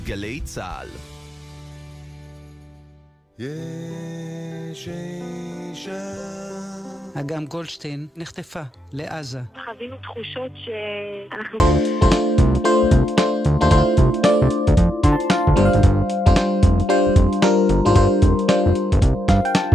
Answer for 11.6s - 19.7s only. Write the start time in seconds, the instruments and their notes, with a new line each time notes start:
11.60 analog synth bass D2, fm electric piano A3 D4 F4 C5
11.85 closed hi-hat
12.01 analog synth bass C2, fm electric piano A3 D4 F4 C5, kick, closed hi-hat
12.11 fm electric piano A3 D4 F4 C5, snare, closed hi-hat
12.38 analog synth bass C2, kick, closed hi-hat
12.55 closed hi-hat
12.64 fm electric piano A3 D4 F4 C5, closed hi-hat
12.82 analog synth bass C2
12.91 analog synth bass C2, kick, closed hi-hat
13.08 closed hi-hat
13.17 fm electric piano A3 D4 F4 C5, snare, closed hi-hat
13.45 analog synth bass D2, closed hi-hat
13.61 analog synth bass D#2, fm electric piano A3 D4 F4 C5, closed hi-hat
13.70 analog synth bass D2, fm electric piano A3 D4 E4 C5, kick, closed hi-hat
13.78 fm electric piano F4
13.97 analog synth bass C2, kick, closed hi-hat
14.14 closed hi-hat
14.23 fm electric piano A3 D4 F4 D5, snare, closed hi-hat
14.42 analog synth bass C2
14.50 closed hi-hat
14.67 analog synth bass D2, kick, closed hi-hat
14.77 analog synth bass F2, kick, closed hi-hat
15.03 analog synth bass D3, fm electric piano C6, kick, closed hi-hat
15.12 fm electric piano A5
15.20 closed hi-hat
15.30 fm electric piano F5, snare, closed hi-hat
15.47 analog synth bass D2, kick
15.56 analog synth bass G1, fm electric piano G3 D4 F4 C5, closed hi-hat
15.65 fm electric piano F5
15.73 analog synth bass G#1, closed hi-hat
15.83 analog synth bass G1, kick, closed hi-hat
16.10 closed hi-hat
16.26 analog synth bass F1, fm electric piano G3 D4 F4 C5, kick, closed hi-hat
16.36 fm electric piano G3 D4 F4 C5, snare, closed hi-hat
16.63 analog synth bass F1, kick, closed hi-hat
16.80 closed hi-hat
16.89 fm electric piano G3 D4 F4 C5, closed hi-hat
17.06 analog synth bass F1
17.16 analog synth bass F1, kick, closed hi-hat
17.33 closed hi-hat
17.42 fm electric piano G3 D4 F4 A#4, snare, closed hi-hat
17.69 analog synth bass G1, closed hi-hat
17.85 analog synth bass G#1, fm electric piano G3 D4 F4 C5, closed hi-hat
17.95 analog synth bass G1, fm electric piano G3 D4 F4 C5, kick, closed hi-hat
18.22 analog synth bass F1, kick, closed hi-hat
18.39 closed hi-hat
18.48 fm electric piano G3 D4 F4 C5, snare, closed hi-hat
18.66 analog synth bass F1
18.75 closed hi-hat
18.92 analog synth bass G1, kick, closed hi-hat
19.02 analog synth bass C2, kick, closed hi-hat
19.28 analog synth bass G2, fm electric piano F5, kick, snare, closed hi-hat
19.45 fm electric piano G5, closed hi-hat
19.55 fm electric piano A5, snare, closed hi-hat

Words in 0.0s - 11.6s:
גלי צה"ל. יש אישה אגם גולדשטיין נחטפה לעזה. חווינו תחושות שאנחנו